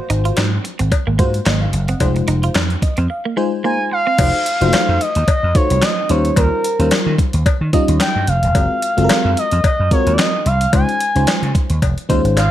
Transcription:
Already playing: A#3 F4 F#4 C5
0.10 G#1 D#4, closed hi-hat
0.25 F4, closed hi-hat
0.37 G#2 D#4, snare, clap, closed hi-hat, cowbell
0.64 muted clean electric guitar stroke, closed hi-hat
0.79 G#1 C4, closed hi-hat
0.92 muted clean electric guitar stroke, kick, closed hi-hat, cowbell
1.07 G#1 A#3
1.19 G#2 G#3 A#3 F4 F#4 C5, kick, closed hi-hat
1.34 closed hi-hat
1.46 G#1 A#3 C5 D#5, snare, clap, closed hi-hat, cowbell
1.61 F5
1.73 F#1, muted clean electric guitar stroke, closed hi-hat
1.88 C4 D#5 F#5, closed hi-hat
2.00 F1 G#3 D#4 F4 C5, kick, closed hi-hat, cowbell
2.16 muted clean electric guitar stroke, closed hi-hat
2.28 F1 D#4, closed hi-hat
2.43 F4, closed hi-hat
2.54 F2 D#4, snare, clap, closed hi-hat, cowbell
2.70 closed hi-hat
2.82 D#5, muted clean electric guitar stroke, kick, closed hi-hat
2.97 F2 C4, closed hi-hat
3.10 F5, muted clean electric guitar stroke
3.25 A#3
3.37 G#3 D#4 F4 C5 G#5
3.64 G#3 A#3 D#4 F4 C5 G#5 A#5
3.91 F5 C6, muted clean electric guitar stroke
4.07 C4
4.18 F1 A3 D#4 F4 F#4 C5, kick, closed hi-hat, crash, cowbell
4.46 closed hi-hat
4.61 F1 F#3 D#4 F4 F#4 C5, closed hi-hat
4.67 A3
4.73 muted slap bass stroke, snare, clap, closed hi-hat, cowbell
4.89 F2
5.01 D#5, closed hi-hat
5.15 D#2, closed hi-hat
5.28 D#5, muted slap bass stroke, kick, closed hi-hat, cowbell
5.43 F2
5.55 A3 D#4 F4 F#4 C5 C#5, kick, closed hi-hat
5.70 C2, closed hi-hat
5.82 D#5, snare, clap, closed hi-hat, cowbell
6.09 D#2 G3 C#4 D#4 F4 C5 C#5, closed hi-hat
6.25 closed hi-hat
6.36 D#2 A#4, kick, closed hi-hat, cowbell
6.64 closed hi-hat
6.79 D#2 G3 C#4 D#4 F4 C5, closed hi-hat
6.91 muted slap bass stroke, snare, clap, closed hi-hat, cowbell
7.06 D#3
7.18 kick, closed hi-hat
7.33 D#2, closed hi-hat
7.46 kick, closed hi-hat, cowbell
7.61 D#3
7.73 G3 C#4 D#4 F4 D#5, kick, closed hi-hat
7.88 D#2, closed hi-hat
8.01 G5, snare, clap, closed hi-hat, cowbell
8.16 G2
8.27 F1 F5, closed hi-hat
8.43 D#1, closed hi-hat
8.55 F#1 G#3 C4 F4 F#4 A#4, kick, closed hi-hat, cowbell
8.82 closed hi-hat
8.97 F#1 G#3 C4 F4 F#4 A4, closed hi-hat
9.04 A#4
9.09 muted slap bass stroke, snare, clap, closed hi-hat, cowbell
9.25 F#2
9.37 D#5, closed hi-hat
9.51 F2, closed hi-hat
9.64 D#5, muted slap bass stroke, kick, closed hi-hat, cowbell
9.80 F#2
9.91 G#3 C4 F4 F#4 A#4 C#5, kick, closed hi-hat
10.07 D#2, closed hi-hat
10.13 D5
10.19 D#5, snare, clap, closed hi-hat, cowbell
10.46 C2 F5, closed hi-hat
10.61 closed hi-hat
10.73 C#2 G#3 C#4 D#4 F4 C5 G#5, kick, closed hi-hat, cowbell
10.89 closed hi-hat
11.01 closed hi-hat
11.15 C#2 G#3 C#4 D#4 F4 C5, closed hi-hat
11.27 muted slap bass stroke, snare, clap, closed hi-hat, cowbell
11.43 C#3, closed hi-hat
11.55 kick, closed hi-hat
11.70 D#2, closed hi-hat
11.82 F1, kick, closed hi-hat, cowbell
11.98 closed hi-hat
12.09 D#2 G#3 C#4 D#4 F4 C5, kick, closed hi-hat
12.24 G#1, closed hi-hat
12.36 G#1 F5, clap, closed hi-hat, cowbell

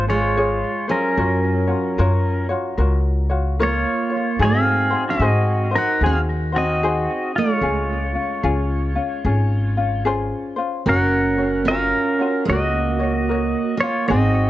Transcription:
Already playing: G#1
0.08 G#3 F4 G#4 C#5
0.37 F4 G#4 C#5
0.88 F#3 C#4 F4 G#4 A#4 C5
1.17 F#2 F4 F#4 A#4 C#5
1.67 F4 F#4 C#5
1.98 F#2 F4 F#4 A#4 C#5
2.49 F4 F#4 C#5
2.77 C#2 F4 F#4 A#4 C#5
3.30 F4 F#4 C#5
3.59 A#3 F4 A#4 C#5
3.64 F4
4.10 F4 C#5
4.39 G#2 D#4 F#4 G#4 C5
4.43 C4 F5
4.90 D#4 F#4 C5
5.09 C4 F#4 E5
5.20 G#2 D#4 F#4 G#4 C5
5.27 D#5
5.71 D#4 F#4 C5
5.75 D#4 A#4 F#5
6.01 D#2 D#4 F#4 G#4 C5
6.06 C4 F5
6.52 C4 D#4 F#4 C5
6.58 D#5
6.83 D#4 F#4 G#4 C5
7.35 G#3 D#4 F4 C#5
7.61 C#2 C#4 F4 G#4
8.15 C#4 F4
8.43 C#2 C#4 F4 G#4
8.95 C#4 F4
9.25 G#1 C#4 F4 G#4
9.77 C#4 F4
10.05 C#4 F4 G#4 C5
10.56 C#4 F4 C5
10.86 F#1 C#4 F#4 A#4 C#5 F#5
11.38 F#4 C#5
11.65 C#4 F4 F#4 A#4 F5
11.70 A#4 C#5
12.19 F4 F#4 C#5
12.45 C#2 A#3 F#4 A#4
12.49 F#4 C#5 D#5
12.99 F#4 C#5
13.29 F#4 A#4 C#5
13.77 A#3 C#5
13.83 F4
14.08 G#1 C4 D#4 F#4 G#4 C5 D#5
14.12 F#4

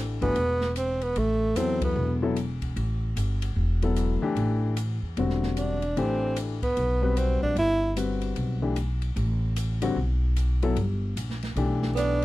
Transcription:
Already playing: A1 E3 A3 D4 G4
0.21 G1 E3 A3 B3 D4 F#4, kick, ride
0.36 E1, ride
0.61 snare
0.76 C4, hi-hat pedal, ride
1.01 B3, ride
1.16 A1 A3, ride
1.56 E2 F#3 B3 C4 E4 A4, hi-hat pedal, ride
1.82 B3, kick, ride
1.96 E1
2.22 F#3 B3 E4 A4
2.36 hi-hat pedal, ride
2.61 kick, ride
2.76 A1, ride
3.16 G1, hi-hat pedal, ride
3.42 ride
3.56 E1
3.82 F#3 B3 E4 A4, ride
3.96 hi-hat pedal, ride
4.22 E3 A3 D4 G4
4.35 A1, ride
4.77 hi-hat pedal, ride
5.02 E2
5.17 E1 D3 G3 C4 F#4, ride
5.30 snare
5.43 snare
5.57 D4, hi-hat pedal, ride
5.82 ride
5.97 A1 E3 A3 C4 D4 G4, ride
6.36 hi-hat pedal, ride
6.62 B3, kick, ride
6.77 B1, ride
7.02 G3 C4 F#4 B4
7.17 C4, hi-hat pedal, ride
7.42 A#1 D4
7.56 G1 E4, ride
7.96 G3 C4 F#4 B4, hi-hat pedal, ride
8.21 ride
8.36 B1, ride
8.62 E3 A3 D4 G4
8.76 hi-hat pedal, ride
9.02 ride
9.16 A1, ride
9.56 hi-hat pedal, ride
9.82 D3 G3 C4 F#4, ride
9.96 B1
10.36 hi-hat pedal, ride
10.62 F#3 B3 E4 A4, ride
10.76 G1, ride
11.16 A#1, hi-hat pedal, ride
11.30 snare
11.43 snare, ride
11.56 B1 E3 A3 D4 G4, ride
11.82 snare
11.95 B3 D4, hi-hat pedal, ride

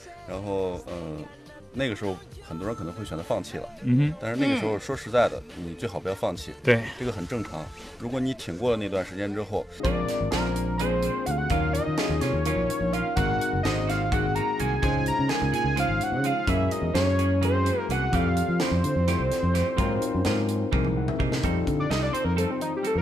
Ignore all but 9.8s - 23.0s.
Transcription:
9.83 A#1 F3 G#3 A#3 C4 D4 F4 G#4 A#4 D5, kick, closed hi-hat
10.08 snare, closed hi-hat
10.21 G#1
10.31 A#1 F3 G#3 A#3 C4 D4 F4 G#4 A#4 C5, snare, closed hi-hat
10.56 closed hi-hat
10.78 F3 G#3 A#3 D4 F4 G#4 C5, closed hi-hat
10.82 C4
11.03 A#3 D4 G#4, closed hi-hat
11.26 D2 F#5, closed hi-hat
11.31 F5
11.38 F#5
11.50 D#2 F#3 A#3 C#4 D#4 F4 A#4 F5, kick, closed hi-hat
11.73 D#5, closed hi-hat
11.87 D#3
11.98 F#3 A#3 C#4 D#4 F4 G#4, snare, closed hi-hat
12.09 D#2
12.21 C3 A#3 C#4 F4 C#5, snare, closed hi-hat
12.33 D#2
12.45 F#3 A#3 C#4 D#4 F4 A#4, closed hi-hat
12.56 A#1
12.69 muted fingered electric bass stroke, closed hi-hat
12.81 A#1
12.93 F#3 A#3 C#4 F4 F5, closed hi-hat
13.16 G#1 D#3 G#3 A#3 C4 D#4 F#4 A#4 F#5, kick, closed hi-hat
13.41 closed hi-hat
13.53 F#1
13.63 G#1 D#3 G#3 A#3 C4 D#4 F#4 C5 D#5, snare, closed hi-hat
13.87 A#3 C4 F#4 F5, snare, closed hi-hat
14.12 D#3 G#3 A#3 C4 D#4 F#4 G#4 F#5, kick, closed hi-hat
14.35 A#3 C4 F#4 A#5, closed hi-hat
14.59 C2 D#3 A#3 C4 F#4 G#5, closed hi-hat
14.82 C#2 F3 G#3 C4 C#4 D#4 F4 G#4 C5 G#5, kick, closed hi-hat
15.06 A#5, closed hi-hat
15.19 C#3
15.28 F3 G#3 C4 C#4 D#4 F4 G#4 A#4 G#5, snare, closed hi-hat
15.42 C#2
15.52 A#2 G#3 C4 G#4 G#5, closed hi-hat
15.64 C#2
15.76 F3 G#3 C4 C#4 D#4 F4 G#4 C5 F5, closed hi-hat
15.88 G#1
16.00 F#5, muted fingered electric bass stroke, closed hi-hat
16.12 C#3
16.24 F3 G#3 C4 G#4 F5, closed hi-hat
16.47 F#2 E3 G#3 A#3 C#4 E4 F#4 G#4 A#4 E5, kick, closed hi-hat
16.71 D#5, closed hi-hat
16.82 E2
16.94 F#2 E3 G#3 A#3 C#4 E4 F#4 G#4 C#5, snare, closed hi-hat
17.19 A#3 C#4 G#4, closed hi-hat
17.41 E3 G#3 A#3 C#4 E4 F#4 G#4 C5, closed hi-hat
17.65 A#3 C#4 G#4, closed hi-hat
17.80 A#4
17.89 C2 E3 A#3 C#4 G#4 F#5, closed hi-hat
18.12 F2 E3 G3 A3 C4 F4 G4 F5, kick, closed hi-hat
18.17 A4
18.37 closed hi-hat
18.48 F3
18.60 E3 G3 A3 C4 E4 F4 G4 C5, snare, closed hi-hat
18.71 F2
18.84 D3, closed hi-hat
18.96 F2
19.08 E3 G3 A3 C4 E4 F4 G4 A4, snare, closed hi-hat
19.19 C2
19.32 muted fingered electric bass stroke, snare, closed hi-hat
19.43 F2
19.54 E3 A3 C4 G4, snare, closed hi-hat
19.77 G#2 F#3 A#3 C4 D#4 F4 A#4, kick, closed hi-hat
20.02 closed hi-hat
20.15 F#2
20.25 G#2 F#3 A#3 C4 D#4 F4 A#4, snare, closed hi-hat
20.49 closed hi-hat
20.72 C2 E3 G#3 A#3 C4 D#4 E4 G#4 A#4, kick, high tom
20.84 high tom
20.97 F#5
21.08 E5, mid tom
21.19 C3 E3 A#3 D#4 G#4 D#5, kick
21.32 snare
21.43 F2 G3 C4 D#4 F4 A4, kick, closed hi-hat
21.67 D3, kick, closed hi-hat
21.80 D5
21.90 C2 G3 C4 D#4 F4 A4 D#5, snare, closed hi-hat
22.03 D5
22.13 C4 D#4 A4 C5, closed hi-hat
22.25 F2 A#4
22.36 G3 C4 D#4 F4 A4 C5, closed hi-hat
22.51 C4
22.61 D#4, closed hi-hat
22.77 G4
22.83 G3 C4 D#4 A4, closed hi-hat
22.87 A4
22.95 F2 A#4

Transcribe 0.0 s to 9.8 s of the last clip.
然后嗯。那个时候，很多人可能会选择放弃了。嗯哼。但是那个时候，说实在的，你最好不要放弃。对，这个很正常。如果你挺过了那段时间之后，